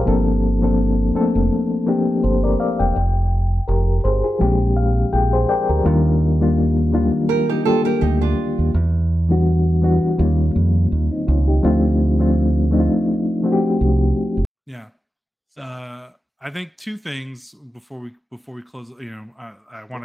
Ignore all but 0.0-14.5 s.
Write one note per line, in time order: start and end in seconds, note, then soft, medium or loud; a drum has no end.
0.00 0.25 G4 soft
0.00 0.24 A#4 medium
0.05 1.11 G1 medium
0.05 0.50 F3 medium
0.05 0.50 A#3 medium
0.05 0.51 C4 medium
0.05 0.51 D4 medium
0.05 0.51 A4 loud
0.62 1.05 F3 medium
0.62 1.05 A#3 medium
0.62 1.05 C4 medium
0.62 1.06 D4 medium
0.62 1.06 A4 medium
1.14 1.74 F3 medium
1.14 1.21 A3 medium
1.14 1.74 C4 medium
1.14 1.75 D4 medium
1.14 1.75 A4 medium
1.14 muted fingered electric bass stroke soft
1.21 1.77 A#3 medium
1.35 1.49 F1 medium
1.86 2.95 F3 medium
1.86 2.95 A#3 medium
1.86 2.95 C4 medium
1.86 2.95 D4 medium
1.86 2.96 G4 medium
2.23 2.55 G1 medium
2.23 2.42 A4 soft
2.23 2.42 C5 medium
2.44 2.58 A#4 medium
2.44 2.58 D5 medium
2.60 2.78 D5 medium
2.60 2.78 F5 medium
2.79 2.93 E1 medium
2.79 3.13 G5 medium
2.96 3.58 F1 medium
3.68 3.99 F1 medium
3.68 4.02 G4 soft
3.68 4.02 A#4 medium
4.04 4.21 G1 medium
4.04 4.23 G#4 medium
4.04 4.22 C5 medium
4.24 4.58 F4 soft
4.24 4.58 G#4 medium
4.39 5.03 A#1 medium
4.39 5.57 F3 medium
4.39 5.57 G#3 medium
4.39 5.58 C4 medium
4.39 4.47 C#4 medium
4.39 5.12 G4 medium
4.47 5.61 D4 medium
4.77 5.09 F5 medium
5.13 5.44 A#1 medium
5.13 5.31 F4 soft
5.13 5.31 G#4 medium
5.13 5.46 G5 medium
5.33 5.48 G#4 medium
5.33 5.47 C5 medium
5.49 5.68 A#4 medium
5.49 5.67 D5 medium
5.49 5.82 G5 medium
5.69 5.82 D2 medium
5.69 6.03 G4 medium
5.69 6.03 A#4 medium
5.84 7.09 D#2 medium
5.84 6.28 D#3 loud
5.84 6.29 G3 medium
5.84 6.29 A#3 medium
5.84 6.29 D4 medium
5.84 6.30 F4 loud
6.40 6.83 D#3 medium
6.40 6.83 G3 medium
6.40 6.84 A#3 medium
6.40 6.84 D4 medium
6.40 6.84 F4 medium
6.92 7.52 D#3 medium
6.92 6.99 F#3 medium
6.92 7.53 A#3 medium
6.92 7.53 D4 medium
6.92 7.53 F4 medium
6.99 7.56 G3 medium
7.29 7.48 G4 medium
7.29 7.48 A#4 medium
7.49 7.64 D#4 medium
7.49 7.64 G4 medium
7.65 8.73 D3 medium
7.65 8.73 G3 medium
7.65 8.74 A#3 medium
7.65 8.74 D4 medium
7.65 7.84 F4 medium
7.65 8.74 G4 medium
7.65 7.84 A4 medium
7.85 8.00 G4 medium
7.85 8.00 A#4 medium
8.01 8.33 D2 medium
8.01 8.20 D#4 medium
8.01 8.20 G4 medium
8.21 8.71 D4 medium
8.21 8.71 F4 medium
8.59 8.72 D#2 medium
8.74 9.98 E2 medium
9.29 9.72 E3 medium
9.29 9.72 G3 medium
9.29 9.73 B3 medium
9.29 9.73 D4 medium
9.29 9.73 F#4 medium
9.82 10.18 E3 medium
9.82 10.17 G3 medium
9.82 10.18 B3 medium
9.82 10.19 D4 medium
9.82 10.19 F#4 medium
10.17 10.50 D#2 medium
10.17 11.35 D#3 medium
10.17 11.36 G3 medium
10.17 11.36 A#3 medium
10.17 10.91 C#4 medium
10.17 10.91 F4 medium
10.56 10.86 F2 medium
10.92 11.08 D#2 medium
11.11 11.26 C4 soft
11.11 11.26 D#4 medium
11.27 11.59 C#2 medium
11.27 11.46 C#4 medium
11.27 11.45 F4 medium
11.48 11.81 D#4 soft
11.48 11.81 G4 medium
11.62 12.88 D2 medium
11.62 12.07 F3 medium
11.62 12.07 A3 medium
11.62 12.08 C4 medium
11.62 12.08 D4 medium
11.62 12.08 F4 loud
12.18 12.61 F3 medium
12.18 12.62 A3 medium
12.18 12.62 C4 medium
12.18 12.62 D4 medium
12.18 12.63 F4 medium
12.71 13.31 F3 medium
12.71 13.31 A3 medium
12.71 13.31 C4 medium
12.71 13.32 D4 medium
12.71 12.79 D#4 medium
12.80 13.35 F4 medium
13.43 14.45 F3 medium
13.43 14.45 A3 medium
13.43 14.45 C4 medium
13.43 14.45 D4 medium
13.43 13.51 F#4 medium
13.52 14.45 G4 medium
13.81 14.11 C2 medium
14.37 14.45 F#1 medium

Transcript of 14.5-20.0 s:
Yeah. Uh I think two things before we before we close, you know, I, I want